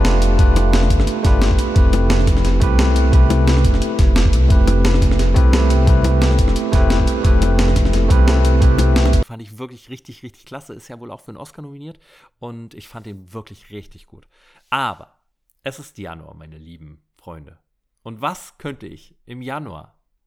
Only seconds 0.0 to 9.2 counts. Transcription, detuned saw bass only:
0.00 0.92 F1 medium
0.90 1.06 G1 medium
1.25 1.58 G1 medium
1.76 2.26 F1 loud
2.27 2.43 F1 medium
2.45 2.60 F1 medium
2.62 3.66 C2 medium
3.64 3.80 F1 medium
3.99 4.35 F1 medium
4.33 4.49 C2 medium
4.50 5.01 F1 loud
5.02 5.17 F1 loud
5.19 5.35 F1 medium
5.36 6.40 C2 medium
6.39 6.55 F1 medium
6.73 7.06 F1 medium
7.25 7.75 F1 loud
7.76 7.92 F1 loud
7.93 8.09 F1 medium
8.10 9.15 C2 medium
9.13 9.23 F1 loud

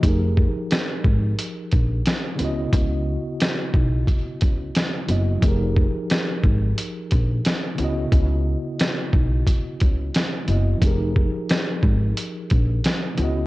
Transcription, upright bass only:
0.03 0.45 F1 loud
1.04 1.31 G#1 medium
1.73 1.99 A#1 medium
2.39 2.66 C#2 medium
2.73 3.15 C#2 loud
3.74 4.01 B1 medium
4.42 4.69 C#2 medium
5.09 5.36 F#1 medium
5.42 5.84 F1 loud
6.44 6.71 G#1 medium
7.12 7.39 A#1 medium
7.78 8.05 C#2 loud
8.12 8.54 C#2 loud
9.13 9.40 B1 medium
9.82 10.08 C#2 medium
10.48 10.75 F#1 medium
10.82 11.24 F1 loud
11.83 12.10 G#1 medium
12.51 12.78 A#1 medium
13.18 13.45 C#2 loud

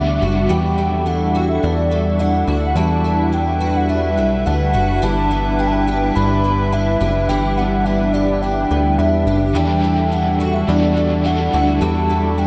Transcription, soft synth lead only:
0.00 0.46 E5 loud
0.50 1.08 G5 loud
1.07 1.50 F#5 loud
1.49 1.65 E5 medium
1.64 2.22 D5 loud
2.20 2.76 F#5 loud
2.76 3.35 A5 loud
3.33 3.78 G5 loud
3.76 3.91 F#5 medium
3.90 4.47 E5 loud
4.46 5.04 F#5 loud
5.03 5.61 A5 loud
5.59 5.69 G5 loud
5.67 5.74 A5 medium
5.73 6.15 G5 loud
6.15 6.74 B5 loud
6.73 7.30 E5 loud
7.29 7.57 G5 loud
7.57 7.86 F#5 loud
7.85 8.15 E5 medium
8.13 8.43 D5 loud
8.42 9.00 G5 loud
8.98 9.55 E5 loud
9.56 10.14 G5 loud
10.12 10.55 F#5 loud
10.54 10.70 E5 medium
10.69 11.27 D5 loud
11.26 11.80 F#5 loud
11.81 12.40 A5 loud
12.38 12.46 G5 loud

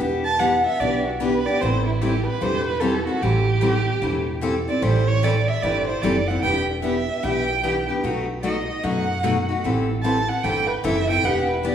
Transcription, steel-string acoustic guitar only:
0.00 0.22 E3 medium
0.00 0.22 B3 medium
0.00 0.22 D4 medium
0.00 0.22 G4 medium
0.40 0.51 E3 medium
0.40 0.51 B3 medium
0.40 0.52 D4 medium
0.40 0.52 G4 loud
0.81 1.02 E3 medium
0.81 1.02 B3 medium
0.81 1.03 D4 medium
0.81 1.03 G4 medium
1.20 1.32 E3 medium
1.20 1.32 B3 medium
1.20 1.32 D4 medium
1.20 1.33 G4 medium
1.47 1.61 B3 soft
1.47 1.61 D4 medium
1.47 1.60 G4 medium
1.62 1.83 E3 medium
1.62 1.83 G3 medium
1.62 1.83 C4 medium
1.62 1.83 E4 medium
1.62 1.83 A4 medium
2.01 2.13 E3 medium
2.01 2.13 G3 medium
2.01 2.13 C4 medium
2.01 2.13 E4 medium
2.01 2.13 A4 medium
2.41 2.63 E3 medium
2.41 2.63 G3 medium
2.41 2.63 C4 medium
2.41 2.63 E4 medium
2.41 2.63 A4 medium
2.81 2.92 E3 medium
2.81 2.93 G3 loud
2.81 2.93 C4 medium
2.81 2.93 E4 medium
2.81 2.93 A4 medium
3.07 3.22 C4 soft
3.07 3.21 E4 soft
3.07 3.21 A4 medium
3.22 3.44 E3 medium
3.22 3.44 G3 medium
3.22 3.44 C4 medium
3.22 3.44 E4 medium
3.22 3.44 A4 medium
3.61 3.73 E3 medium
3.61 3.73 G3 medium
3.61 3.73 C4 medium
3.61 3.73 E4 medium
3.61 3.73 A4 medium
4.02 4.24 E3 medium
4.02 4.24 G3 medium
4.02 4.24 C4 medium
4.02 4.24 E4 medium
4.02 4.24 A4 medium
4.41 4.53 E3 medium
4.41 4.54 G3 medium
4.41 4.54 C4 medium
4.41 4.54 E4 medium
4.41 4.54 A4 loud
4.68 4.81 C4 soft
4.68 4.82 E4 medium
4.68 4.82 A4 medium
4.82 5.04 E3 medium
4.82 5.04 G3 medium
4.82 5.04 C4 medium
4.82 5.04 E4 medium
4.82 5.05 A4 medium
5.23 5.34 E3 medium
5.23 5.34 G3 medium
5.23 5.34 C4 medium
5.23 5.35 E4 medium
5.23 5.35 A4 loud
5.63 5.85 E3 medium
5.63 5.85 G3 medium
5.63 5.85 C4 medium
5.63 5.85 E4 medium
5.63 5.85 A4 medium
6.03 6.14 E3 medium
6.03 6.15 G3 medium
6.03 6.15 C4 medium
6.03 6.15 E4 medium
6.03 6.15 A4 medium
6.29 6.43 C4 soft
6.29 6.43 E4 medium
6.29 6.43 A4 medium
6.43 6.65 E3 medium
6.43 6.65 B3 medium
6.43 6.65 D4 medium
6.43 6.65 G4 medium
6.82 6.94 E3 medium
6.82 6.95 B3 medium
6.82 6.95 D4 medium
6.82 6.95 G4 medium
7.23 7.45 E3 medium
7.23 7.45 B3 medium
7.23 7.45 D4 medium
7.23 7.45 G4 medium
7.63 7.75 E3 medium
7.63 7.75 B3 medium
7.63 7.75 D4 loud
7.63 7.76 G4 medium
7.89 8.04 B3 soft
7.89 8.03 D4 medium
7.89 8.03 G4 medium
8.03 8.25 B2 medium
8.03 8.25 F#3 medium
8.03 8.26 A3 medium
8.03 8.26 D#4 medium
8.03 8.26 F#4 medium
8.43 8.55 B2 medium
8.43 8.55 F#3 medium
8.43 8.55 A3 medium
8.43 8.55 D#4 medium
8.43 8.56 F#4 loud
8.83 9.05 B2 medium
8.83 9.05 F#3 medium
8.83 9.06 A3 medium
8.83 9.06 D#4 medium
8.83 9.06 F#4 medium
9.23 9.35 B2 medium
9.23 9.35 F#3 medium
9.23 9.36 A3 medium
9.23 9.36 D#4 loud
9.23 9.36 F#4 loud
9.49 9.64 A3 soft
9.49 9.64 D#4 soft
9.49 9.63 F#4 medium
9.64 9.86 E3 medium
9.64 9.86 G3 medium
9.64 9.86 C4 medium
9.64 9.86 E4 medium
9.64 9.86 A4 medium
10.03 10.15 E3 medium
10.03 10.16 G3 medium
10.03 10.16 C4 medium
10.03 10.16 E4 medium
10.03 10.16 A4 medium
10.44 10.66 E3 medium
10.44 10.66 G3 medium
10.44 10.66 C4 medium
10.44 10.66 E4 medium
10.44 10.66 A4 medium
10.84 10.96 E3 medium
10.84 10.96 G3 medium
10.84 10.96 C4 medium
10.84 10.96 E4 medium
10.84 10.96 A4 loud
11.10 11.23 C4 soft
11.10 11.24 E4 medium
11.10 11.24 A4 medium
11.23 11.46 E3 medium
11.23 11.46 B3 medium
11.23 11.46 D4 medium
11.23 11.46 G4 medium
11.63 11.74 E3 medium
11.63 11.74 B3 medium
11.63 11.74 D4 medium
11.63 11.74 G4 medium

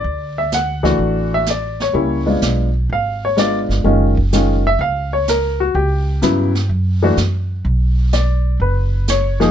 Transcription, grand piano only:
0.00 0.48 D5 medium
0.38 0.52 E5 medium
0.54 1.29 F#5 medium
0.83 1.43 E3 medium
0.83 1.43 A3 medium
0.83 1.44 D4 medium
0.83 1.44 F#4 medium
1.34 1.48 E5 medium
1.50 1.80 D5 medium
1.82 2.39 C#5 medium
1.93 2.23 G3 medium
1.93 2.24 A#3 soft
1.93 2.24 C#4 soft
1.93 2.24 E4 medium
2.26 2.67 G#3 medium
2.26 2.68 B3 soft
2.26 2.68 D4 soft
2.26 2.68 F4 medium
2.93 3.23 F5 medium
3.25 3.38 C#5 medium
3.37 3.83 G#3 medium
3.37 3.84 B3 soft
3.37 3.85 D4 medium
3.37 3.84 F4 medium
3.37 3.58 D5 medium
3.84 4.14 D#3 medium
3.84 4.14 G#3 medium
3.84 4.14 C#4 medium
3.84 4.14 F4 medium
4.33 4.62 D#3 medium
4.33 4.62 G#3 medium
4.33 4.62 C#4 medium
4.33 4.62 F4 medium
4.67 4.80 E5 medium
4.81 5.12 F5 medium
5.13 5.27 C#5 medium
5.29 5.60 A#4 medium
5.60 5.74 F#4 medium
5.75 6.66 G4 medium
6.22 6.51 C#3 medium
6.22 6.52 F#3 medium
6.22 6.52 B3 medium
6.22 6.52 E4 medium
7.03 7.16 E3 medium
7.03 7.16 A3 medium
7.03 7.16 D4 medium
7.03 7.16 F#4 medium
8.13 8.57 D5 medium
8.62 9.05 B4 medium
9.10 9.50 C#5 medium
9.40 9.50 F3 medium
9.40 9.50 A#3 medium
9.40 9.50 D#4 medium
9.40 9.50 G#4 medium

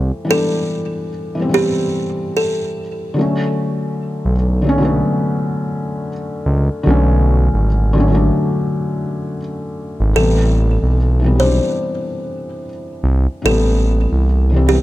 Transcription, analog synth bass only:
0.00 0.12 C2 medium
4.25 5.03 B1 medium
6.45 6.69 C#2 loud
6.87 7.49 B1 loud
7.53 8.31 G#1 medium
10.00 10.14 G#1 medium
10.15 10.78 A1 loud
10.82 11.60 B1 medium
13.03 13.27 C2 loud
13.45 14.07 A1 loud
14.12 14.82 C2 medium

